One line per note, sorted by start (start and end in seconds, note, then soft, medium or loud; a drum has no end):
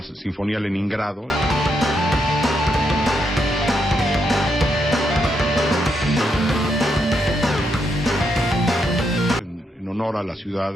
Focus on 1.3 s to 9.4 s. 1.30 1.46 D2 medium
1.30 1.65 D3 medium
1.30 2.12 F3 medium
1.30 1.66 A3 loud
1.30 1.65 D4 loud
1.30 2.14 D4 medium
1.35 2.10 D3 medium
1.35 2.12 A3 medium
1.35 1.50 G5 medium
1.42 kick medium
1.50 1.64 D2 medium
1.50 1.66 A5 loud
1.50 kick loud
1.50 crash medium
1.65 1.79 D2 medium
1.65 1.79 D3 medium
1.65 1.81 A3 medium
1.65 1.84 D4 medium
1.65 1.97 G5 loud
1.65 kick medium
1.80 1.95 D2 medium
1.80 2.10 D3 medium
1.80 2.12 A3 medium
1.80 2.14 D4 medium
1.80 snare loud
1.80 crash medium
1.96 2.10 F2 medium
1.96 2.12 A5 loud
2.11 2.26 D2 loud
2.11 2.89 D3 medium
2.11 3.21 F3 loud
2.11 2.90 A3 loud
2.11 2.89 D4 loud
2.11 2.44 A5 loud
2.11 kick loud
2.11 crash medium
2.27 2.41 D2 medium
2.43 2.70 D2 loud
2.43 2.59 A#5 loud
2.43 snare loud
2.43 crash medium
2.59 3.20 D3 medium
2.59 3.22 A3 medium
2.59 4.64 D4 medium
2.59 3.22 A5 loud
2.67 kick medium
2.73 2.88 D2 medium
2.73 kick loud
2.73 crash medium
2.89 3.04 D2 medium
2.89 3.03 D3 medium
2.89 3.05 A3 medium
2.89 3.08 D4 medium
2.89 kick medium
3.04 3.19 F1 medium
3.04 3.20 D3 medium
3.04 3.21 A3 medium
3.04 snare loud
3.04 crash medium
3.08 4.65 D4 loud
3.20 3.34 G1 loud
3.20 3.98 G2 medium
3.20 4.00 D3 loud
3.24 4.00 G3 loud
3.24 4.46 A#3 loud
3.24 4.64 D4 loud
3.36 3.50 G1 loud
3.36 3.62 D5 loud
3.36 kick loud
3.36 crash medium
3.51 3.65 G1 medium
3.62 3.65 F5 loud
3.67 3.95 G1 loud
3.67 4.45 G2 medium
3.67 4.46 D3 medium
3.67 4.46 G3 medium
3.67 3.93 G5 loud
3.67 snare loud
3.67 crash medium
3.91 4.24 F5 loud
3.91 kick medium
3.98 4.12 G1 loud
3.98 4.14 G2 medium
3.98 4.15 D3 medium
3.98 kick loud
3.98 crash medium
4.03 4.13 G3 medium
4.14 4.27 G1 medium
4.14 4.47 G2 medium
4.14 4.46 D3 medium
4.14 4.45 G3 medium
4.14 kick medium
4.24 4.43 G1 medium
4.24 4.45 G5 loud
4.30 snare loud
4.30 crash medium
4.44 4.59 A#1 loud
4.44 5.11 D5 medium
4.60 4.75 D2 medium
4.60 5.38 D3 loud
4.60 5.86 F3 loud
4.60 5.40 A3 loud
4.60 kick loud
4.60 crash medium
4.65 5.38 D4 loud
4.75 4.90 D2 medium
4.91 5.19 D2 loud
4.91 snare loud
4.91 crash medium
5.08 5.84 D3 medium
5.08 5.84 A3 medium
5.08 5.85 D4 medium
5.08 5.24 F5 medium
5.16 kick medium
5.23 5.37 D2 loud
5.23 5.31 E5 medium
5.23 kick loud
5.23 crash medium
5.39 5.53 D2 medium
5.39 5.55 A3 medium
5.39 5.54 D4 medium
5.39 5.69 D5 medium
5.39 kick medium
5.43 5.54 D3 medium
5.55 5.69 D2 medium
5.55 5.85 D3 medium
5.55 5.86 A3 medium
5.55 5.87 D4 medium
5.55 snare medium
5.71 5.84 F2 medium
5.71 snare loud
5.85 5.99 D2 medium
5.85 6.01 D3 medium
5.85 7.11 F3 medium
5.85 6.01 A3 loud
5.85 6.02 D4 loud
5.85 kick loud
5.85 crash loud
6.02 6.14 D2 medium
6.02 6.16 D3 medium
6.02 6.16 A3 medium
6.02 kick medium
6.16 6.30 A2 medium
6.16 6.32 D3 loud
6.16 6.33 A3 loud
6.16 6.33 D4 loud
6.16 snare loud
6.16 open hi-hat medium
6.20 6.35 F4 medium
6.20 6.35 D5 medium
6.33 6.46 F2 medium
6.33 6.47 D3 medium
6.33 6.48 A3 medium
6.33 6.50 A4 medium
6.33 6.50 C5 medium
6.33 kick medium
6.49 6.61 D2 medium
6.49 6.63 D3 medium
6.49 6.64 A3 medium
6.49 kick loud
6.49 open hi-hat medium
6.54 6.66 F4 medium
6.54 6.67 A4 medium
6.63 6.76 D2 medium
6.63 6.79 D3 medium
6.63 6.79 A3 medium
6.70 7.58 D5 medium
6.79 7.04 D2 medium
6.79 6.95 D3 medium
6.79 6.95 A3 medium
6.79 6.96 D4 loud
6.79 snare loud
6.79 open hi-hat medium
6.96 7.10 D3 medium
6.96 7.10 A3 medium
6.96 kick medium
7.11 7.24 G1 medium
7.11 7.26 G2 medium
7.11 7.26 D3 medium
7.11 7.27 G3 loud
7.11 8.21 A#3 medium
7.11 8.21 D4 loud
7.11 kick loud
7.11 open hi-hat medium
7.27 7.39 G1 medium
7.27 7.40 G2 medium
7.27 7.40 D3 medium
7.27 kick medium
7.41 7.54 D2 medium
7.41 7.56 G2 medium
7.41 7.56 D3 medium
7.41 snare loud
7.41 open hi-hat medium
7.58 7.71 A#1 medium
7.58 7.71 G2 medium
7.58 7.72 D3 medium
7.58 7.73 G3 loud
7.58 kick medium
7.72 7.86 G1 medium
7.72 7.87 G2 medium
7.72 7.88 D3 medium
7.72 kick medium
7.72 open hi-hat medium
7.89 8.02 G1 medium
7.89 8.02 G2 medium
7.89 8.03 D3 medium
8.04 8.17 G1 medium
8.04 8.19 G2 medium
8.04 8.19 D3 medium
8.04 8.20 G3 loud
8.04 snare loud
8.04 open hi-hat medium
8.20 8.33 A#1 medium
8.20 8.34 A#2 medium
8.20 9.39 D3 medium
8.20 8.35 F3 loud
8.20 8.35 A#3 medium
8.20 8.51 F5 loud
8.20 kick medium
8.24 9.39 D4 medium
8.35 8.48 A#1 medium
8.35 8.51 A#2 medium
8.35 8.51 F3 medium
8.35 8.51 A#3 medium
8.35 kick loud
8.35 open hi-hat medium
8.51 8.64 A#1 medium
8.51 8.66 A#2 medium
8.51 8.66 F3 medium
8.51 8.68 G5 medium
8.51 kick medium
8.67 8.80 F2 loud
8.67 8.82 A#2 medium
8.67 8.83 F3 medium
8.67 8.83 A#3 loud
8.67 8.83 F5 medium
8.67 snare loud
8.67 open hi-hat medium
8.83 8.95 D2 medium
8.83 8.97 A#2 medium
8.83 8.97 F3 medium
8.83 9.01 D5 medium
8.83 kick medium
8.99 9.11 A#1 medium
8.99 9.13 A#2 medium
8.99 9.13 F3 medium
8.99 9.18 C5 medium
8.99 kick medium
8.99 open hi-hat medium
9.13 9.26 A#1 medium
9.13 9.28 A#2 medium
9.13 9.28 F3 medium
9.18 9.31 A#4 loud
9.29 9.39 A#1 medium
9.29 9.39 A#2 medium
9.29 9.39 F3 loud
9.29 9.39 A#3 loud
9.29 snare loud
9.29 open hi-hat medium